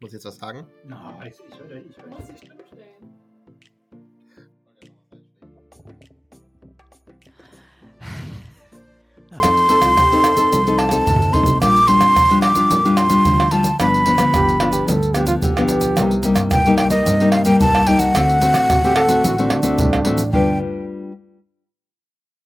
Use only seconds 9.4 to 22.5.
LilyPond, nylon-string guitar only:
\new Staff \with { instrumentName = "Nylon-string guitar" } { \time 4/4 \key f \mixolydian \tempo 4 = 110 << { <c' ees' a'>8 <c' ees' a'>8 r16 <c' ees' a'>8 <c' ees' a'>8 <c' ees' a'>8 <c' ees' a'>8. <c' ees' a'>8 | <g d' f'>16 r16 <g d' f'>8 r16 <g d' f'>8 <g d' f'>8 <g d' f'>8 <g d' f'>8. <g d' f'>16 r16 | <f b d'>8 <f b d'>16 <f b d'>8. <f b d'>8. r16 <f b d'>8. <f b d'>8. | <g bes ees'>16 r16 <g bes ees'>8. <g bes ees'>8 <g bes ees'>8 <g bes ees'>8 <g bes ees'>8. <g bes ees'>8 |
<a c' fis'>8 <a c' fis'>8. <a c' fis'>8 <a c' fis'>8 <a c' fis'>8 <a c' fis'>8. <a c' fis'>16 r16 | <g d' f' b'>8 r2. r8 | } \\ { f4 c4 f4 c4 | bes,4 f4 bes,4 f4 | g,4 d4 g,4 d4 | c4 g,4 c4 g,4 |
d4 a,4 d4 a,4 | r1 | } >> }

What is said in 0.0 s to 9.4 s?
Muss ich jetzt was sagen? Na, ich, ich ich hör. Muss ich Stimme stellen. Ach,